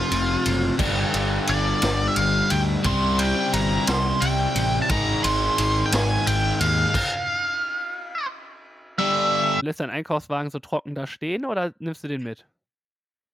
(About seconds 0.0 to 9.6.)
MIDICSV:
0, 0, Header, 1, 6, 480
1, 0, Start_track
1, 0, Tempo, 682594
1, 560, Time_signature, 6, 3, 24, 8
1, 6763, End_track
2, 0, Start_track
2, 0, Title_t, "Lead electric guitar"
2, 0, Program_c, 0, 29
2, 0, Note_on_c, 0, 65, 77
2, 523, Note_off_c, 0, 65, 0
2, 1052, Note_on_c, 0, 74, 91
2, 1449, Note_off_c, 0, 74, 0
2, 1459, Note_on_c, 0, 76, 72
2, 1515, Note_off_c, 0, 76, 0
2, 1521, Note_on_c, 0, 77, 79
2, 1764, Note_off_c, 0, 77, 0
2, 1767, Note_on_c, 0, 79, 98
2, 1831, Note_off_c, 0, 79, 0
2, 2011, Note_on_c, 0, 84, 100
2, 2230, Note_off_c, 0, 84, 0
2, 2246, Note_on_c, 0, 79, 107
2, 2484, Note_on_c, 0, 82, 96
2, 2491, Note_off_c, 0, 79, 0
2, 2728, Note_off_c, 0, 82, 0
2, 2730, Note_on_c, 0, 84, 105
2, 2962, Note_on_c, 0, 79, 89
2, 2974, Note_off_c, 0, 84, 0
2, 3365, Note_off_c, 0, 79, 0
2, 3389, Note_on_c, 0, 81, 81
2, 3441, Note_off_c, 0, 81, 0
2, 3451, Note_on_c, 0, 82, 91
2, 3682, Note_off_c, 0, 82, 0
2, 3684, Note_on_c, 0, 84, 105
2, 4119, Note_on_c, 0, 79, 76
2, 4127, Note_off_c, 0, 84, 0
2, 4165, Note_off_c, 0, 79, 0
2, 4179, Note_on_c, 0, 80, 90
2, 4410, Note_off_c, 0, 80, 0
2, 4413, Note_on_c, 0, 79, 80
2, 4631, Note_off_c, 0, 79, 0
2, 4648, Note_on_c, 0, 77, 82
2, 5816, Note_off_c, 0, 77, 0
2, 6319, Note_on_c, 0, 76, 104
2, 6763, Note_off_c, 0, 76, 0
2, 6763, End_track
3, 0, Start_track
3, 0, Title_t, "Clean electric guitar"
3, 0, Program_c, 1, 27
3, 0, Note_on_c, 1, 41, 79
3, 0, Note_on_c, 1, 53, 68
3, 0, Note_on_c, 1, 57, 74
3, 69, Note_on_c, 1, 60, 74
3, 305, Note_off_c, 1, 57, 0
3, 314, Note_off_c, 1, 41, 0
3, 314, Note_on_c, 1, 57, 66
3, 555, Note_off_c, 1, 60, 0
3, 556, Note_off_c, 1, 53, 0
3, 557, Note_off_c, 1, 57, 0
3, 6763, End_track
4, 0, Start_track
4, 0, Title_t, "Overdriven electric guitar"
4, 0, Program_c, 2, 29
4, 0, Note_on_c, 2, 41, 82
4, 0, Note_on_c, 2, 48, 86
4, 0, Note_on_c, 2, 53, 101
4, 541, Note_off_c, 2, 41, 0
4, 545, Note_off_c, 2, 48, 0
4, 549, Note_on_c, 2, 43, 93
4, 551, Note_off_c, 2, 53, 0
4, 557, Note_on_c, 2, 50, 83
4, 566, Note_on_c, 2, 55, 93
4, 1982, Note_off_c, 2, 43, 0
4, 1986, Note_off_c, 2, 50, 0
4, 1990, Note_off_c, 2, 55, 0
4, 1992, Note_on_c, 2, 48, 92
4, 2000, Note_on_c, 2, 55, 101
4, 2009, Note_on_c, 2, 60, 90
4, 3423, Note_off_c, 2, 48, 0
4, 3428, Note_off_c, 2, 55, 0
4, 3440, Note_on_c, 2, 44, 92
4, 3445, Note_on_c, 2, 51, 97
4, 3451, Note_on_c, 2, 56, 97
4, 4470, Note_off_c, 2, 60, 0
4, 4866, Note_off_c, 2, 44, 0
4, 4869, Note_off_c, 2, 51, 0
4, 4872, Note_off_c, 2, 56, 0
4, 6319, Note_on_c, 2, 43, 91
4, 6330, Note_on_c, 2, 50, 93
4, 6336, Note_on_c, 2, 55, 94
4, 6763, Note_off_c, 2, 43, 0
4, 6763, Note_off_c, 2, 50, 0
4, 6763, Note_off_c, 2, 55, 0
4, 6763, End_track
5, 0, Start_track
5, 0, Title_t, "Picked electric bass"
5, 0, Program_c, 3, 34
5, 80, Note_on_c, 3, 29, 95
5, 247, Note_off_c, 3, 29, 0
5, 324, Note_on_c, 3, 30, 91
5, 491, Note_off_c, 3, 30, 0
5, 556, Note_on_c, 3, 31, 86
5, 725, Note_off_c, 3, 31, 0
5, 803, Note_on_c, 3, 31, 83
5, 970, Note_off_c, 3, 31, 0
5, 1047, Note_on_c, 3, 31, 88
5, 1213, Note_off_c, 3, 31, 0
5, 1285, Note_on_c, 3, 31, 101
5, 1451, Note_off_c, 3, 31, 0
5, 1526, Note_on_c, 3, 31, 93
5, 1692, Note_off_c, 3, 31, 0
5, 1769, Note_on_c, 3, 38, 93
5, 1934, Note_off_c, 3, 38, 0
5, 2002, Note_on_c, 3, 36, 86
5, 2337, Note_off_c, 3, 36, 0
5, 2485, Note_on_c, 3, 31, 94
5, 2652, Note_off_c, 3, 31, 0
5, 2729, Note_on_c, 3, 36, 99
5, 2894, Note_off_c, 3, 36, 0
5, 2966, Note_on_c, 3, 36, 92
5, 3133, Note_off_c, 3, 36, 0
5, 3203, Note_on_c, 3, 33, 84
5, 3371, Note_off_c, 3, 33, 0
5, 3444, Note_on_c, 3, 32, 94
5, 3611, Note_off_c, 3, 32, 0
5, 3687, Note_on_c, 3, 32, 92
5, 3853, Note_off_c, 3, 32, 0
5, 3928, Note_on_c, 3, 32, 90
5, 4094, Note_off_c, 3, 32, 0
5, 4167, Note_on_c, 3, 32, 91
5, 4333, Note_off_c, 3, 32, 0
5, 4409, Note_on_c, 3, 32, 93
5, 4574, Note_off_c, 3, 32, 0
5, 4645, Note_on_c, 3, 39, 89
5, 4812, Note_off_c, 3, 39, 0
5, 6763, End_track
6, 0, Start_track
6, 0, Title_t, "Drums"
6, 81, Note_on_c, 9, 51, 75
6, 151, Note_off_c, 9, 51, 0
6, 320, Note_on_c, 9, 51, 69
6, 391, Note_off_c, 9, 51, 0
6, 555, Note_on_c, 9, 49, 99
6, 556, Note_on_c, 9, 36, 117
6, 626, Note_off_c, 9, 36, 0
6, 626, Note_off_c, 9, 49, 0
6, 800, Note_on_c, 9, 51, 71
6, 870, Note_off_c, 9, 51, 0
6, 1036, Note_on_c, 9, 51, 70
6, 1106, Note_off_c, 9, 51, 0
6, 1278, Note_on_c, 9, 51, 94
6, 1285, Note_on_c, 9, 38, 99
6, 1349, Note_off_c, 9, 51, 0
6, 1356, Note_off_c, 9, 38, 0
6, 1519, Note_on_c, 9, 51, 70
6, 1589, Note_off_c, 9, 51, 0
6, 1759, Note_on_c, 9, 51, 65
6, 1829, Note_off_c, 9, 51, 0
6, 1999, Note_on_c, 9, 51, 92
6, 2000, Note_on_c, 9, 36, 113
6, 2069, Note_off_c, 9, 51, 0
6, 2070, Note_off_c, 9, 36, 0
6, 2242, Note_on_c, 9, 51, 75
6, 2312, Note_off_c, 9, 51, 0
6, 2485, Note_on_c, 9, 51, 76
6, 2556, Note_off_c, 9, 51, 0
6, 2723, Note_on_c, 9, 51, 91
6, 2730, Note_on_c, 9, 38, 102
6, 2793, Note_off_c, 9, 51, 0
6, 2800, Note_off_c, 9, 38, 0
6, 2965, Note_on_c, 9, 51, 75
6, 3036, Note_off_c, 9, 51, 0
6, 3203, Note_on_c, 9, 51, 71
6, 3274, Note_off_c, 9, 51, 0
6, 3442, Note_on_c, 9, 51, 96
6, 3443, Note_on_c, 9, 36, 118
6, 3512, Note_off_c, 9, 51, 0
6, 3513, Note_off_c, 9, 36, 0
6, 3685, Note_on_c, 9, 51, 83
6, 3755, Note_off_c, 9, 51, 0
6, 3925, Note_on_c, 9, 51, 78
6, 3995, Note_off_c, 9, 51, 0
6, 4165, Note_on_c, 9, 51, 103
6, 4172, Note_on_c, 9, 38, 118
6, 4235, Note_off_c, 9, 51, 0
6, 4242, Note_off_c, 9, 38, 0
6, 4410, Note_on_c, 9, 51, 81
6, 4480, Note_off_c, 9, 51, 0
6, 4645, Note_on_c, 9, 51, 74
6, 4715, Note_off_c, 9, 51, 0
6, 4882, Note_on_c, 9, 36, 103
6, 4885, Note_on_c, 9, 49, 97
6, 4953, Note_off_c, 9, 36, 0
6, 4955, Note_off_c, 9, 49, 0
6, 6763, End_track
0, 0, End_of_file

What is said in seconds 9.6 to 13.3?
lässt deinen Einkaufswagen so trocken da stehen oder nimmst du den mit?